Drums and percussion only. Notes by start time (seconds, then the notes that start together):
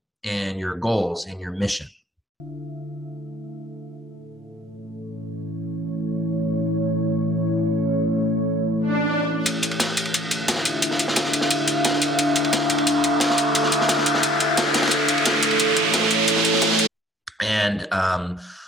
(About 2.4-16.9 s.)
9.46 closed hi-hat, ride
9.63 closed hi-hat, ride
9.71 ride
9.80 snare, closed hi-hat, ride
9.97 closed hi-hat, ride
10.05 ride
10.14 closed hi-hat, ride
10.31 closed hi-hat, ride
10.48 snare, closed hi-hat, ride
10.56 snare
10.65 closed hi-hat, ride
10.82 closed hi-hat, ride
10.91 snare
10.99 closed hi-hat, ride
11.08 snare
11.16 snare, closed hi-hat, ride
11.24 snare
11.33 closed hi-hat, ride
11.41 snare
11.51 closed hi-hat, ride
11.67 closed hi-hat, ride
11.85 snare, closed hi-hat, ride
11.93 snare
12.02 closed hi-hat, ride
12.19 closed hi-hat, ride
12.36 closed hi-hat, ride
12.44 ride
12.53 snare, closed hi-hat, ride
12.70 closed hi-hat, ride
12.78 ride
12.87 closed hi-hat, ride
13.04 closed hi-hat, ride
13.20 snare, closed hi-hat, ride
13.30 snare
13.38 closed hi-hat, ride
13.55 closed hi-hat, ride
13.63 snare
13.72 closed hi-hat, ride
13.81 snare
13.89 snare, closed hi-hat, ride
13.98 snare
14.06 closed hi-hat, ride
14.14 snare
14.23 closed hi-hat, ride
14.40 closed hi-hat, ride
14.57 snare, closed hi-hat, ride
14.66 snare
14.74 snare, closed hi-hat, ride
14.82 snare, ride
14.87 snare, ride
14.91 closed hi-hat, ride
15.08 closed hi-hat, ride
15.18 ride
15.25 snare, closed hi-hat, ride
15.43 closed hi-hat, ride
15.51 ride
15.60 closed hi-hat, ride
15.76 closed hi-hat, ride
15.94 snare, closed hi-hat, ride
16.03 snare
16.11 closed hi-hat, ride
16.28 closed hi-hat, ride
16.36 snare
16.45 closed hi-hat, ride
16.54 snare
16.62 snare, closed hi-hat, ride
16.71 snare
16.79 closed hi-hat, ride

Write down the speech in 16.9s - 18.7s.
And um,